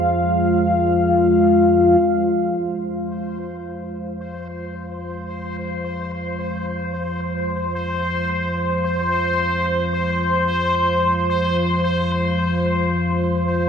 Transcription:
0.00 2.01 F2 medium
0.00 2.02 F3 medium
0.00 13.69 G#3 medium
0.00 13.69 F4 medium
0.00 2.01 C5 medium
0.00 2.05 F5 medium
0.00 13.69 F5 medium
2.02 13.69 F2 medium
2.02 13.69 F3 medium
2.02 13.69 C5 medium
3.12 13.69 C5 medium

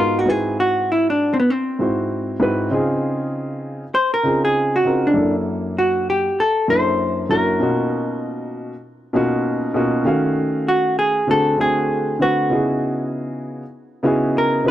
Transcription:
0.00 0.24 G#2 medium
0.00 0.24 B3 medium
0.00 0.24 D#4 medium
0.00 0.19 F4 medium
0.00 0.25 F#4 medium
0.00 0.25 A#4 medium
0.19 0.30 F#4 loud
0.26 1.37 G#2 medium
0.26 1.38 C4 medium
0.26 1.38 E4 medium
0.26 1.38 F#4 medium
0.26 0.60 G#4 loud
0.26 1.39 B4 medium
0.60 0.90 F#4 medium
0.92 1.08 E4 medium
1.10 1.35 D4 medium
1.34 1.38 C4 medium
1.40 1.50 B3 medium
1.50 3.03 C4 medium
1.79 2.35 G#2 medium
1.79 2.35 C4 medium
1.79 2.36 E4 medium
1.79 2.36 F#4 medium
1.79 2.36 C5 medium
2.40 2.68 G#2 medium
2.40 2.68 C4 medium
2.40 2.69 E4 medium
2.40 2.69 F#4 medium
2.40 2.69 B4 medium
2.71 3.82 C#3 medium
2.71 3.82 C4 medium
2.71 3.83 D#4 medium
2.71 3.83 F4 medium
2.71 3.83 G#4 medium
3.95 4.13 C5 loud
4.14 4.44 A#4 loud
4.23 4.80 C#3 medium
4.23 4.80 C4 medium
4.23 4.80 D#4 medium
4.23 4.81 F4 medium
4.23 4.81 G#4 medium
4.45 4.76 G#4 medium
4.76 5.07 F#4 medium
4.84 5.13 C#3 medium
4.84 5.13 C4 medium
4.84 5.13 D#4 medium
4.84 5.14 F4 medium
4.84 5.14 A#4 medium
5.07 5.35 D4 medium
5.14 6.26 F#2 medium
5.14 6.27 A#3 medium
5.14 6.27 D4 medium
5.14 6.27 E4 medium
5.14 6.27 A4 medium
5.78 6.09 F#4 medium
6.10 6.41 G4 medium
6.40 6.70 A4 loud
6.68 7.24 F#2 medium
6.68 7.25 A#3 medium
6.68 7.25 D4 medium
6.68 7.25 E4 medium
6.68 7.26 A4 medium
6.68 7.30 C5 loud
7.29 7.58 F#2 medium
7.29 7.58 A#3 medium
7.29 7.58 D4 medium
7.29 7.59 E4 medium
7.29 7.59 F#4 medium
7.29 8.18 A#4 medium
7.60 8.72 B2 medium
7.60 8.72 A#3 medium
7.60 8.72 C#4 medium
7.60 8.72 D#4 medium
7.60 8.73 F4 medium
7.60 8.73 F#4 medium
9.13 9.69 B2 medium
9.13 9.70 A#3 medium
9.13 9.70 C#4 medium
9.13 9.70 D#4 medium
9.13 9.70 F4 medium
9.13 9.71 F#4 medium
9.74 10.03 B2 medium
9.74 10.03 A#3 medium
9.74 10.03 C#4 medium
9.74 10.03 D#4 medium
9.74 10.04 F4 medium
9.74 10.04 F#4 medium
10.04 11.16 D#3 medium
10.04 11.17 A3 medium
10.04 11.17 C#4 medium
10.04 11.18 F#4 medium
10.04 11.17 F5 medium
10.68 10.96 F#4 medium
10.99 11.30 G#4 loud
11.27 11.56 D3 medium
11.27 11.56 A3 medium
11.27 11.56 C4 medium
11.27 11.56 F#4 medium
11.27 11.57 G#4 medium
11.27 11.58 A4 loud
11.58 12.14 D3 medium
11.58 12.14 A3 medium
11.58 12.15 C4 medium
11.58 12.15 F#4 medium
11.58 12.15 G#4 medium
11.58 12.22 G#4 loud
12.19 12.48 D3 medium
12.19 12.48 A3 medium
12.19 12.48 C4 medium
12.19 12.49 F#4 medium
12.19 13.09 F#4 medium
12.19 12.49 B4 medium
12.50 13.62 C#3 medium
12.50 13.62 B3 medium
12.50 13.62 D#4 medium
12.50 13.62 E4 medium
12.50 13.62 F#4 medium
12.50 13.63 G#4 medium
14.03 14.59 C#3 medium
14.03 14.59 B3 medium
14.03 14.60 D#4 medium
14.03 14.60 E4 medium
14.03 14.60 F#4 medium
14.03 14.60 G#4 loud
14.38 14.68 A#4 medium
14.64 14.71 C#3 medium
14.64 14.71 B3 medium
14.64 14.71 D#4 medium
14.64 14.71 E4 medium
14.64 14.71 F#4 medium
14.64 14.71 B4 medium

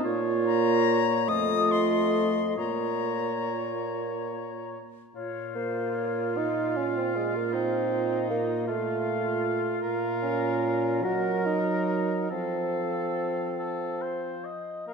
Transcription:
0.03 1.30 A#2 medium
0.03 1.30 A#3 medium
0.03 1.11 F4 medium
0.03 1.29 C#5 medium
0.46 1.30 A#5 loud
1.27 2.59 F2 medium
1.27 2.58 A3 medium
1.27 2.55 F4 medium
1.27 2.57 D#5 medium
1.27 1.73 D#6 loud
1.71 2.58 C6 medium
2.58 4.82 A#2 medium
2.58 4.79 A#3 medium
2.58 4.79 F4 medium
2.58 4.78 C#5 medium
2.58 4.70 A#5 medium
5.15 9.79 A#2 medium
5.15 8.63 F4 medium
5.15 7.54 F4 medium
5.15 5.56 C#5 medium
5.55 6.39 A#3 medium
5.55 5.97 C5 medium
5.95 6.36 C#5 medium
6.36 6.78 D#4 medium
6.36 8.43 F5 medium
6.77 6.98 C#4 medium
6.96 7.17 C4 medium
7.15 7.37 G#3 medium
7.35 7.56 A#3 medium
7.53 8.30 C4 medium
7.53 8.67 D#4 medium
8.31 8.71 A#3 medium
8.67 9.83 A3 medium
8.67 9.80 F4 medium
8.67 11.06 F4 medium
8.67 9.81 F5 medium
9.82 11.05 A#2 medium
9.82 10.99 A#4 medium
9.82 11.06 F5 medium
10.23 11.00 C#4 medium
11.02 12.30 F#3 medium
11.02 11.47 F#4 medium
11.02 12.27 A#4 medium
11.02 12.00 A#4 medium
11.02 12.30 D#5 medium
11.46 12.31 D#4 medium
12.30 14.50 F3 medium
12.30 14.41 C4 medium
12.30 13.48 A4 soft
12.30 14.20 A4 medium
12.30 14.49 F5 medium
13.59 14.03 A4 medium
14.02 14.46 C5 medium
14.44 14.86 D#5 medium
14.87 14.94 A#3 medium
14.87 14.94 A#4 soft
14.87 14.94 F5 soft

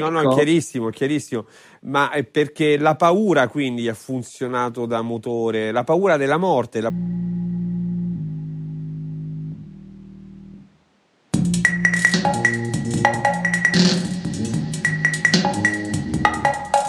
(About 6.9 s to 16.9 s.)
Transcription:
6.90 8.12 A#1 medium
8.14 9.52 G#1 medium
9.54 10.54 D#1 medium
11.34 11.59 A#1 loud
11.34 kick loud
11.34 closed hi-hat medium
11.45 closed hi-hat soft
11.54 closed hi-hat medium
11.65 11.99 A#1 medium
11.65 closed hi-hat medium
11.65 high woodblock medium
11.85 closed hi-hat soft
11.85 high woodblock medium
11.94 closed hi-hat soft
11.94 high woodblock medium
11.96 closed hi-hat medium
11.99 closed hi-hat medium
12.02 closed hi-hat medium
12.05 12.29 A#1 loud
12.05 closed hi-hat medium
12.05 open hi-hat medium
12.05 high woodblock medium
12.07 closed hi-hat medium
12.09 closed hi-hat medium
12.11 snare loud
12.11 closed hi-hat medium
12.25 kick medium
12.25 closed hi-hat soft
12.25 cowbell medium
12.34 12.69 A#2 loud
12.34 closed hi-hat medium
12.45 open hi-hat medium
12.45 high woodblock medium
12.54 closed hi-hat medium
12.65 closed hi-hat soft
12.74 12.81 F1 medium
12.74 kick loud
12.74 closed hi-hat loud
12.85 13.19 A#2 medium
12.85 open hi-hat soft
12.91 kick loud
12.91 closed hi-hat medium
12.91 open hi-hat soft
12.97 open hi-hat medium
13.05 closed hi-hat soft
13.05 cowbell loud
13.05 high woodblock medium
13.14 kick medium
13.14 closed hi-hat loud
13.25 13.59 A#1 medium
13.25 closed hi-hat medium
13.25 cowbell medium
13.25 high woodblock medium
13.34 closed hi-hat medium
13.45 closed hi-hat soft
13.45 high woodblock medium
13.54 closed hi-hat loud
13.54 high woodblock medium
13.65 13.95 A#1 loud
13.65 closed hi-hat medium
13.65 high woodblock medium
13.74 kick loud
13.74 snare medium
13.74 closed hi-hat medium
13.76 snare medium
13.79 snare medium
13.82 snare medium
13.85 snare medium
13.85 closed hi-hat soft
13.87 snare loud
13.89 snare loud
13.91 14.35 F1 medium
13.91 snare loud
13.91 closed hi-hat medium
13.97 closed hi-hat medium
14.00 closed hi-hat medium
14.05 kick loud
14.05 closed hi-hat medium
14.07 closed hi-hat soft
14.11 closed hi-hat soft
14.14 closed hi-hat soft
14.25 kick loud
14.25 closed hi-hat soft
14.34 14.48 A#2 medium
14.34 open hi-hat medium
14.45 open hi-hat medium
14.54 14.79 G#1 loud
14.54 kick loud
14.54 closed hi-hat medium
14.74 closed hi-hat loud
14.85 15.19 G#1 medium
14.85 closed hi-hat medium
14.85 high woodblock medium
15.05 closed hi-hat soft
15.05 high woodblock medium
15.14 closed hi-hat loud
15.25 15.49 G#1 loud
15.25 open hi-hat medium
15.25 high woodblock medium
15.34 snare loud
15.34 closed hi-hat medium
15.45 kick medium
15.45 cowbell medium
15.54 15.89 G#2 medium
15.54 closed hi-hat loud
15.65 open hi-hat medium
15.65 high woodblock medium
15.74 closed hi-hat medium
15.85 closed hi-hat soft
15.94 16.01 D#1 medium
15.94 kick loud
15.94 closed hi-hat loud
16.05 16.39 D#2 medium
16.14 kick loud
16.14 closed hi-hat soft
16.25 closed hi-hat soft
16.25 cowbell loud
16.25 high woodblock medium
16.34 kick soft
16.34 closed hi-hat medium
16.36 kick soft
16.39 kick medium
16.42 16.79 D#1 medium
16.42 kick medium
16.42 closed hi-hat medium
16.42 cowbell medium
16.42 high woodblock medium
16.54 closed hi-hat medium
16.65 closed hi-hat soft
16.74 closed hi-hat medium
16.74 cowbell medium
16.77 closed hi-hat medium
16.80 closed hi-hat medium
16.85 16.88 D#1 loud
16.85 closed hi-hat medium

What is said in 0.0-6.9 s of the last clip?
No, no, è ecco. chiarissimo, chiarissimo. Ma è perché la paura quindi ha funzionato da motore, la paura della morte, la